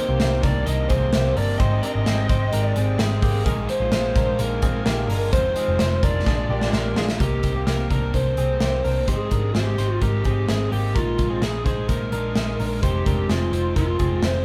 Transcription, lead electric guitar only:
Already playing: C5
0.44 D5
0.66 D#5
0.89 C5
1.36 D5
1.58 D#5
1.83 D#5
2.62 D5
3.00 G#4
3.45 A#4
3.70 C5
4.40 A#4
5.33 C5
6.04 D5
6.73 A#4
6.98 G#4
7.20 G4
7.67 A#4
7.92 A#4
8.14 C5
9.08 G#4
9.55 G4
10.02 G4
10.49 G#4
10.72 G4
10.96 F4
11.43 G#4
11.65 G#4
11.89 A#4
12.83 G4
13.30 F4
13.77 F4
14.24 C5

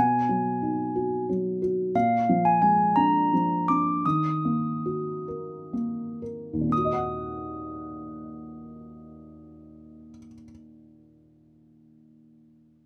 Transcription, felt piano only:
Already playing: B2
0.29 F#3
0.62 D#4
0.96 F#4
1.29 F#3
1.62 F#4
1.95 A#2
2.29 F3
2.62 G#3
2.96 D4
3.33 F3
3.70 D4
4.06 D#3
4.45 A#3
4.86 F#4
5.28 A#4
5.73 A#3
6.22 A#4
6.53 D#2
6.61 A#2
6.69 A#3
6.77 F#4
6.85 D#5
6.93 F#5

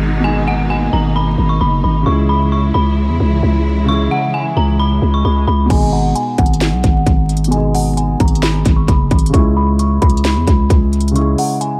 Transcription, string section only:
Already playing: B2 D#3 G#3 D#4
0.25 A#3
2.06 C#3 E3 G#3 E4

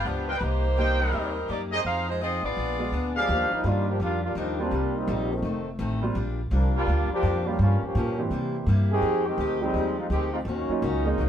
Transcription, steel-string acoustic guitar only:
0.05 G2 F3 B3 D4
0.41 C3 G3 A#3 D#4
0.77 C3 G3 A#3 D#4
1.12 C3 G3 A#3 D#4
1.48 C3 G3 A#3 D#4
1.85 F3 C4 D#4 G#4
2.21 F3 C4 D#4 G#4
2.57 A#2 G#3 B3 D4
2.92 A#2 G#3 B3 D4
3.29 D#3 G3 D4 F4
3.64 D#3 G3 D4 F4
4.00 D#3 G3 D4 F4
4.36 D#3 G3 D4 F4
4.71 C3 G3 A#3 D#4
5.08 C3 G3 A#3 D#4
5.42 F2 D#3 A3 C4
5.79 F2 D#3 A3 C4
6.14 A#2 G3 D4 F4
6.51 A#2 G3 D4 F4
6.88 A#2 G3 D4 F4
7.24 A#2 G3 D4 F4
7.60 G2 F3 A#3 C#4
7.96 G2 F3 A#3 C#4
8.31 C3 G3 A#3 E4
8.67 C3 G3 A#3 E4
9.02 F3 G#3 D#4 G4
9.39 F3 G#3 D#4 G4
9.75 F3 G#3 D#4 G4
10.11 F3 G#3 D#4 G4
10.46 D#3 A#3 C#4 F#4
10.83 D#3 A#3 C#4 F#4
11.18 G#2 F#3 C4 D#4

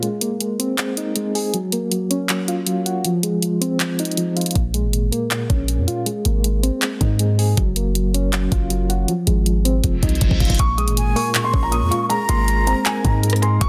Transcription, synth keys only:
0.02 G#3
0.22 A#3
0.41 G#3
0.59 C4
0.78 G#3
0.97 D#4
1.16 G#3
1.35 G#4
1.54 F#3
1.73 A#3
1.91 F#3
2.10 C#4
2.29 F#3
2.48 F4
2.66 F#3
2.86 F#4
3.05 F3
3.23 G#3
3.42 F3
3.61 C4
4.00 D#4
4.17 F3
4.36 F4
4.56 A#2
4.74 G#3
4.93 A#2
5.12 A#3
5.31 A#2
5.49 C#4
5.69 A#2
5.87 F4
6.06 G#3
6.25 A#3
6.44 G#3
6.63 C4
6.82 G#3
7.01 D#4
7.20 G#3
7.39 G#4
7.58 F#3
7.76 A#3
7.95 F#3
8.14 C#4
8.33 F#3
8.52 F4
8.70 F#3
8.89 F#4
9.08 F3
9.27 G#3
9.46 F3
9.65 C4
9.83 F3
10.03 D#4
10.21 F3
10.40 F4
10.60 A#2
10.78 G#3
10.97 A#2
11.16 A#3
11.35 A#2
11.53 C#4
11.73 A#2
11.91 F4
12.10 G#3
12.29 A#3
12.48 G#3
12.67 C4
12.86 G#3
13.05 D#4
13.24 G#3
13.42 G#4
13.61 F#3

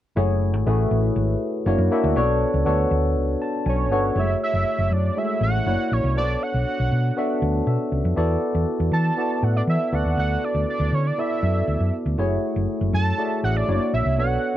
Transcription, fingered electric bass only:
0.17 F#1
0.54 G#1
0.67 A1
0.91 A1
1.16 G#1
1.66 F#1
1.78 F#2
2.04 D2
2.16 B1
2.54 C#2
2.66 D2
2.91 D2
3.16 C#2
3.66 B1
3.91 G1
4.16 F#1
4.53 F#1
4.79 F#1
4.91 F#2
5.41 A1
5.66 F#1
5.92 A#1
6.04 C2
6.16 B1
6.54 B1
6.80 B1
6.92 B2
7.42 D2
7.67 B2
7.92 C#2
8.05 F2
8.17 E2
8.55 E2
8.80 E2
8.92 E3
9.43 A2
9.67 E3
9.93 D2
10.05 D#2
10.17 D2
10.55 D2
10.80 D2
10.92 D3
11.43 F#2
11.68 D2
11.80 F#2
12.06 D2
12.18 F#1
12.56 F#1
12.81 F#1
12.93 F#2
13.43 A1
13.68 F#1
13.94 A#1
14.06 C2
14.18 B1

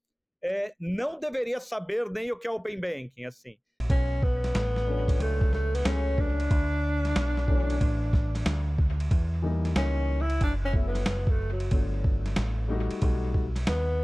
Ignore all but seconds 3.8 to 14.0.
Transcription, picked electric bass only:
3.90 B1
4.55 A1
5.20 C#2
5.85 C#2
6.51 D2
7.16 B1
7.81 A1
8.46 D2
9.11 E2
9.76 C#2
10.41 F#1
11.07 F#1
11.71 G1
12.37 A1
12.91 muted picked electric bass stroke
13.02 B1
13.68 D#2

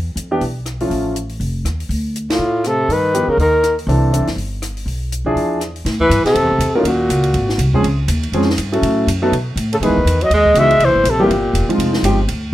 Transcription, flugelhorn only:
2.32 F4
2.67 A4
2.93 B4
3.30 A#4
3.40 A#4
6.01 B4
6.25 A4
6.76 F4
6.86 F#4
9.73 A4
9.84 B4
10.23 D#5
10.35 D#5
10.59 E5
10.85 C5
11.10 A4
11.23 G4

